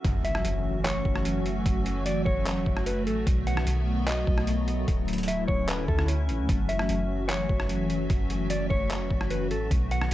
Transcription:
0.04 0.43 F#1 loud
0.04 3.23 E3 medium
0.04 3.23 F#3 medium
0.04 9.67 A3 medium
0.04 3.24 A3 medium
0.04 3.23 C#4 medium
0.04 3.23 F#4 medium
0.04 3.24 F#4 medium
0.04 3.24 E5 medium
0.04 kick loud
0.04 closed hi-hat medium
0.04 impact medium
0.25 0.81 E5 medium
0.25 closed hi-hat medium
0.35 cross-stick loud
0.45 1.03 F#1 loud
0.45 closed hi-hat medium
0.84 1.61 C#5 medium
0.84 clap loud
0.84 closed hi-hat medium
1.05 1.63 F#1 loud
1.05 kick loud
1.15 cross-stick medium
1.25 closed hi-hat medium
1.46 closed hi-hat medium
1.66 2.24 F#1 loud
1.66 kick loud
1.66 closed hi-hat medium
1.86 closed hi-hat medium
2.06 2.25 D5 medium
2.06 closed hi-hat medium
2.25 2.58 F#1 loud
2.25 2.83 C#5 medium
2.25 kick medium
2.46 clap loud
2.46 closed hi-hat medium
2.56 2.66 E1 loud
2.66 3.08 F#1 loud
2.66 kick loud
2.77 cross-stick medium
2.86 3.06 B4 medium
2.86 closed hi-hat medium
3.07 3.26 A1 loud
3.07 3.26 A4 medium
3.07 closed hi-hat medium
3.27 3.65 B1 loud
3.27 4.86 D#3 medium
3.27 6.46 F#3 medium
3.27 4.86 B3 medium
3.27 4.86 F#4 medium
3.27 4.86 A4 medium
3.27 4.86 D#5 medium
3.27 kick loud
3.27 closed hi-hat medium
3.47 4.04 F#5 medium
3.47 closed hi-hat medium
3.57 cross-stick loud
3.67 4.25 B1 loud
3.67 closed hi-hat medium
4.07 4.84 D#5 medium
4.07 clap loud
4.07 closed hi-hat medium
4.27 4.85 B1 loud
4.27 kick loud
4.38 cross-stick medium
4.47 closed hi-hat medium
4.68 closed hi-hat medium
4.88 5.46 D1 loud
4.88 6.47 D3 medium
4.88 9.67 C#4 medium
4.88 6.47 C#4 medium
4.88 6.47 E4 medium
4.88 9.67 F#4 medium
4.88 6.47 E5 medium
4.88 kick loud
4.88 closed hi-hat medium
5.08 closed hi-hat medium
5.13 closed hi-hat medium
5.18 closed hi-hat medium
5.23 closed hi-hat medium
5.28 5.47 E5 medium
5.28 closed hi-hat medium
5.48 5.87 D1 loud
5.48 5.67 C#5 medium
5.48 kick medium
5.68 5.87 B4 medium
5.68 clap loud
5.68 closed hi-hat medium
5.88 6.30 D2 loud
5.88 6.07 A4 medium
5.88 kick loud
5.99 cross-stick medium
6.08 closed hi-hat medium
6.29 6.40 A1 loud
6.29 closed hi-hat medium
6.39 6.48 D2 loud
6.49 6.88 F#1 loud
6.49 9.68 E3 medium
6.49 9.68 F#3 medium
6.49 9.68 A3 medium
6.49 10.14 F#4 medium
6.49 9.68 E5 loud
6.49 kick loud
6.49 closed hi-hat medium
6.69 7.26 E5 medium
6.69 closed hi-hat medium
6.79 cross-stick loud
6.89 7.47 F#1 loud
6.89 closed hi-hat medium
7.28 8.05 C#5 medium
7.28 clap loud
7.28 closed hi-hat medium
7.49 8.07 F#1 loud
7.49 kick loud
7.60 cross-stick medium
7.69 closed hi-hat medium
7.90 closed hi-hat medium
8.10 8.68 F#1 loud
8.10 kick loud
8.10 closed hi-hat medium
8.30 closed hi-hat medium
8.50 8.69 D5 medium
8.50 closed hi-hat medium
8.70 9.02 F#1 loud
8.70 9.27 C#5 medium
8.70 kick medium
8.90 clap loud
8.90 closed hi-hat medium
9.01 9.10 E1 loud
9.11 9.52 F#1 loud
9.11 kick loud
9.21 cross-stick medium
9.30 9.50 B4 medium
9.30 closed hi-hat medium
9.51 9.70 A1 loud
9.51 9.70 A4 medium
9.51 closed hi-hat medium
9.71 10.10 B1 loud
9.71 10.14 D#3 medium
9.71 10.14 F#3 medium
9.71 10.14 A3 medium
9.71 10.14 B3 medium
9.71 10.14 A4 medium
9.71 10.14 D#5 medium
9.71 kick loud
9.71 closed hi-hat medium
9.91 10.14 F#5 medium
9.91 closed hi-hat medium
10.01 cross-stick loud

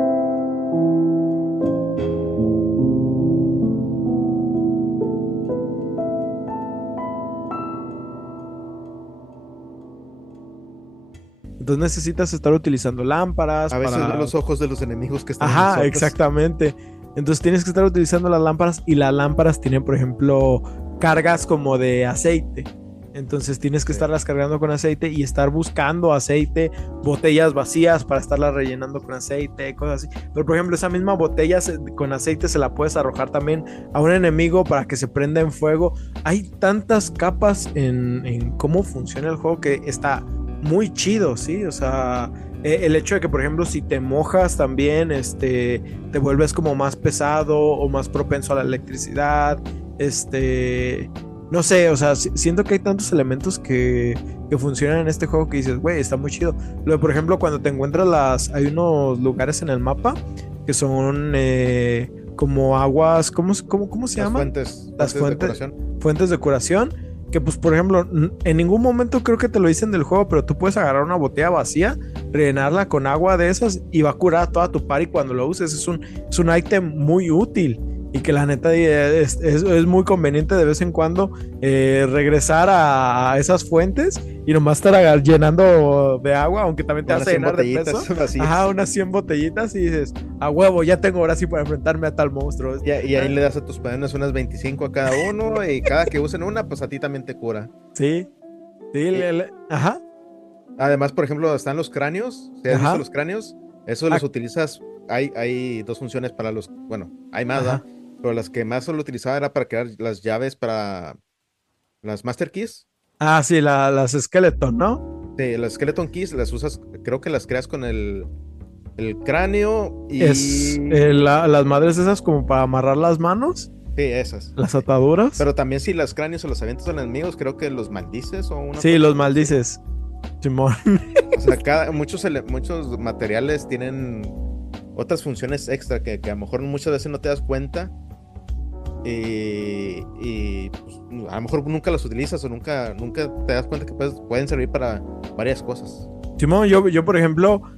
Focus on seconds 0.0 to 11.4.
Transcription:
0.00 1.55 A1 soft
0.00 1.26 C4 soft
0.00 0.33 E4 soft
0.00 1.62 B4 soft
0.00 1.63 E5 soft
0.72 1.60 E3 soft
1.61 5.42 A1 soft
1.61 5.40 C5 soft
1.98 5.77 E2 soft
2.38 6.17 A2 soft
2.78 6.58 C3 soft
3.19 6.98 E3 soft
3.62 7.41 A3 soft
4.06 7.85 B3 soft
4.54 8.34 E4 soft
5.01 8.80 A4 soft
5.49 9.28 B4 soft
5.98 9.77 E5 soft
6.48 10.27 A5 soft
6.97 10.31 B5 soft
7.51 10.31 E6 soft

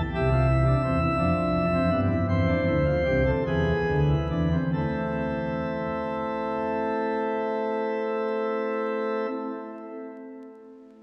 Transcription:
0.14 0.75 C2 medium
0.14 0.74 C3 medium
0.14 0.29 G4 medium
0.14 2.00 E5 medium
0.31 0.46 F4 medium
0.48 0.64 E4 medium
0.66 0.81 D4 medium
0.83 1.06 E2 medium
0.83 1.06 E3 medium
0.83 0.99 C4 medium
1.00 1.16 E4 medium
1.18 1.81 F2 medium
1.18 1.81 F3 medium
1.18 1.65 D4 medium
1.73 1.89 C4 medium
1.91 2.14 G2 medium
1.91 2.14 G3 medium
1.91 2.07 B3 medium
2.10 2.26 E4 medium
2.28 2.53 E2 medium
2.28 2.52 E3 medium
2.28 2.45 C4 medium
2.28 3.30 C5 medium
2.48 2.64 D4 medium
2.67 2.91 D2 medium
2.67 2.91 D3 medium
2.67 2.84 E4 medium
2.86 3.03 F4 medium
3.05 3.31 C2 medium
3.05 3.31 C3 medium
3.05 3.23 G4 medium
3.26 3.43 A4 medium
3.47 3.72 E2 medium
3.47 3.72 E3 medium
3.47 4.00 G#4 medium
3.47 4.55 B4 medium
3.88 4.14 D2 medium
3.88 4.14 D3 medium
4.09 4.27 E4 medium
4.30 4.57 E2 medium
4.30 4.57 E3 medium
4.30 4.48 D4 medium
4.51 4.70 C4 medium
4.74 9.26 A3 medium
4.74 9.26 C4 medium
4.74 9.29 E4 soft
4.74 9.26 A4 medium

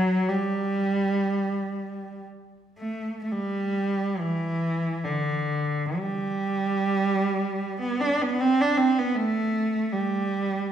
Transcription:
0.00 0.26 F#3 medium
0.28 2.24 G3 medium
2.78 3.21 A3 medium
3.23 3.31 A3 soft
3.32 4.19 G3 medium
4.20 5.06 E3 medium
5.05 6.00 D3 medium
5.99 7.81 G3 medium
7.81 8.01 B3 medium
8.01 8.21 D4 medium
8.22 8.41 B3 medium
8.40 8.59 C4 medium
8.61 8.79 D4 medium
8.78 8.96 C4 medium
8.99 9.16 B3 medium
9.15 9.91 A3 medium
9.93 10.71 G3 medium

